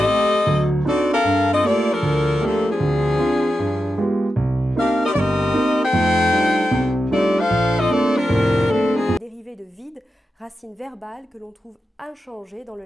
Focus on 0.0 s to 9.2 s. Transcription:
Already playing: C4 G4 A4 D#5
0.07 A3 C4 G4
0.47 D2 F#3
0.85 C4 D4 D#4 F#4 A4 D5
1.13 D4 A4 A#4 F5
1.25 G2
1.53 C4 F4 A4 D#5
1.63 A3 A#3 F4 G4 A4 D5
1.93 F3 D4 A4 A#4
2.03 D2
2.41 F3 A3 A#3 D4 F4 G4
2.45 A#3 A4
2.71 F3 C4 D4 G#4
2.80 D2
3.19 C4 D4 F4
3.59 G2
3.98 G#3 B3 F4 G4
4.36 C2
4.76 A#3 C4 D4 D#4 G4 A#4 F5
5.05 C4 G4 A#4 D#5
5.13 G1 D5
5.18 C4 G4 A#4 D#5
5.54 A#3 C4 D#4
5.84 D#4 A4 C5 G5
5.93 F2 A3
6.32 G3 A3 D4 D#4 F4
6.71 C2 C3
7.11 G3 A3 C4 D4 D#4 F4 G4 A4 D5
7.39 D4 A4 C5 F5
7.50 A#1
7.79 C4 F4 A4 D#5
7.89 A3 A#3 C4 D4 F4 A4 D5
8.17 F3 C4 D4 A#4
8.29 F1 A2
8.69 F3 A3 A#3 C4 D4 A4
8.96 F3 C4 D#4 G#4
9.08 F2 F3

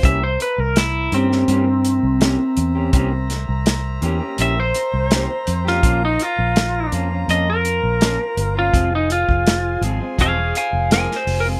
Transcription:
0.02 C2 E3 A#3 C#4 G4 A#4 C5 E5 A#5, kick, closed hi-hat
0.22 C5, muted clean electric guitar stroke
0.39 B4, muted clean electric guitar stroke, closed hi-hat
0.58 C2 A#4, muted clean electric guitar stroke
0.75 E4, muted clean electric guitar stroke, snare, closed hi-hat
1.11 G2 E3 A#3 C4 C#4 G4, closed hi-hat
1.30 A#3 C#4 G4, snare
1.48 G2 E3 A#3 C#4 G4, closed hi-hat
1.67 muted clean electric guitar stroke
1.84 muted clean electric guitar stroke, closed hi-hat
2.03 C2
2.20 E3 A#3 C#4 G4, snare, closed hi-hat
2.39 muted clean electric guitar stroke
2.57 E2, muted clean electric guitar stroke, closed hi-hat
2.75 A#3 C#4 G4
2.93 C2 E3 A#3 C#4 G4, kick, closed hi-hat
3.12 muted clean electric guitar stroke
3.29 muted clean electric guitar stroke, snare, closed hi-hat
3.48 C2, muted clean electric guitar stroke
3.66 muted clean electric guitar stroke, snare, closed hi-hat
4.01 E2 E3 A#3 C#4 G4, closed hi-hat
4.20 A#3 C#4 G4
4.38 A#1 E3 A#3 C#4 G4 E5, closed hi-hat
4.57 C5, muted clean electric guitar stroke
4.74 muted clean electric guitar stroke, closed hi-hat
4.94 C2
5.10 E3 A#3 C#4 G4, snare, closed hi-hat
5.29 muted clean electric guitar stroke
5.47 F2, muted clean electric guitar stroke, closed hi-hat
5.65 A#3 C#4 F4 G4, snare
5.83 A#1 F3 A#3 C#4 F4 F5, kick, closed hi-hat
6.02 D#4, muted clean electric guitar stroke
6.19 F4, muted clean electric guitar stroke, closed hi-hat
6.38 A#1, muted clean electric guitar stroke
6.56 snare, closed hi-hat
6.92 F2 F3 A#3 C#4 F4, closed hi-hat
7.11 A#3 C#4 F4
7.28 F2 F3 A#3 C#4 F4 D#5, closed hi-hat
7.47 A#4, muted clean electric guitar stroke
7.64 muted clean electric guitar stroke, closed hi-hat
7.84 A#1
8.00 F3 A#3 C#4 F4, snare, closed hi-hat
8.20 muted clean electric guitar stroke
8.37 G1, muted clean electric guitar stroke, closed hi-hat
8.55 A#3 C#4 F4
8.73 F1 F3 G#3 C4 F4 G#4 C5 G#5, kick, closed hi-hat
8.92 D#4, muted clean electric guitar stroke
9.09 F4, muted clean electric guitar stroke, closed hi-hat
9.28 F1, muted clean electric guitar stroke, kick
9.46 muted clean electric guitar stroke, snare, closed hi-hat
9.81 G#1 F3 G#3 C4 F4, closed hi-hat
10.00 G#3 C4 F4
10.18 E1 F3 G#3 C4 F4 G#4 F5, kick, closed hi-hat
10.37 muted clean electric guitar stroke
10.54 F5 G#5, muted clean electric guitar stroke, closed hi-hat
10.73 F1
10.90 F3 G#3 C4 F4 A#4, snare, closed hi-hat
10.94 G#5
11.09 muted clean electric guitar stroke, snare
11.16 C5
11.27 F1, muted clean electric guitar stroke, open hi-hat
11.40 A#4
11.46 G#3 C4 F4

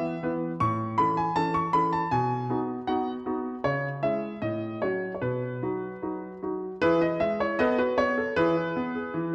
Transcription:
Already playing: E3 B3 B4 E5
0.23 E3 B3 B4
0.60 A2 C#6
0.98 E3 C#4 A4 B5
1.17 G#5
1.36 E3 C#4 A4 A5
1.54 C#6
1.73 E3 C#4 A4 B5
1.93 A5
2.11 B2 G#5
2.50 B3 D#4 F#4
2.87 B3 D#4 F#4 F#5
3.26 B3 D#4 F#4
3.64 C#3 C#5
4.03 G#3 C#4 E4 E5
4.42 A2 D#5
4.82 F#3 C#4 F#4 C#5
5.14 C#5
5.22 B2 B4
5.62 F#3 D#4 F#4
6.02 F#3 D#4 F#4
6.42 F#3 D#4 F#4
6.82 E3 E4 G#4 B4
7.01 E4 D#5
7.20 G#3 E5
7.40 E4 C#5
7.59 B3 A4 B4 D#5
7.78 F#4 B4
7.98 B3 C#5
8.18 A4
8.36 E3 E4 G#4 B4
8.57 E4
8.76 B3
8.95 G#4
9.14 E3

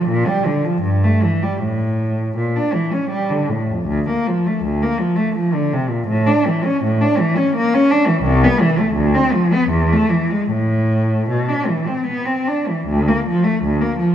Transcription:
0.09 A#2
0.26 G3
0.46 D3
0.65 F3
0.82 G2
1.04 A3
1.22 E3
1.43 G3
1.62 A2
2.37 A#2
2.56 D4
2.73 E3
2.92 C#4
3.10 G3
3.30 D3
3.49 A2
3.70 F2
3.87 D2
4.09 A#3
4.27 F3
4.46 A3
4.64 D2
4.83 A#3
4.98 F3
5.16 A3
5.35 F3
5.54 D3
5.73 C3
5.89 A#2
6.08 A2
6.27 D4
6.47 E3
6.65 C#4
6.84 A2
7.01 D4
7.19 E3
7.36 C#4
7.56 A#3
7.74 C#4
7.91 D4
8.07 E3
8.23 C2
8.44 B3
8.60 E3
8.79 A3
8.95 D2
9.14 C4
9.33 F3
9.53 B3
9.70 E2
9.93 A3
10.09 E3
10.30 G#3
10.51 A2
11.29 B2
11.49 D4
11.68 E3
11.87 C4
12.07 B3
12.25 C4
12.48 D4
12.68 E3
12.87 D2
13.08 A#3
13.27 F3
13.44 A3
13.65 D2
13.81 A#3
13.99 F3

